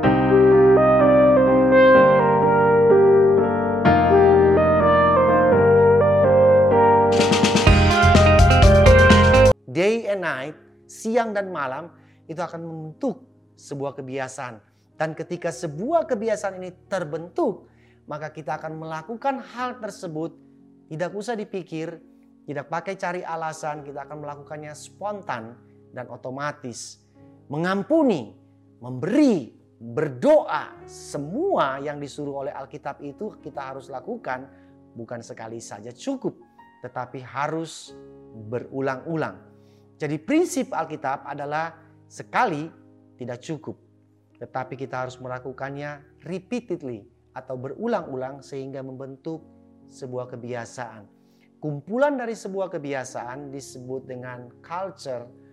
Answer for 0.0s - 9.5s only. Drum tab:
CC |----------------|----------------|----------------|----------------|
HH |----------------|----------------|----------------|----------------|
SD |----------------|----------------|----------------|------------oooo|
BD |----------------|----------------|----------------|----------------|

CC |x---------------|
HH |--xx--xxxxxx--xx|
SD |----o-------oo--|
BD |o-----o-o-o-----|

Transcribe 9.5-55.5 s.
day and night, siang dan malam, itu akan membentuk sebuah kebiasaan. Dan ketika sebuah kebiasaan ini terbentuk, maka kita akan melakukan hal tersebut tidak usah dipikir, tidak pakai cari alasan, kita akan melakukannya spontan dan otomatis. Mengampuni, memberi, berdoa, semua yang disuruh oleh Alkitab itu kita harus lakukan bukan sekali saja cukup, tetapi harus berulang-ulang. Jadi prinsip Alkitab adalah sekali tidak cukup, tetapi kita harus melakukannya repeatedly atau berulang-ulang sehingga membentuk sebuah kebiasaan. Kumpulan dari sebuah kebiasaan disebut dengan culture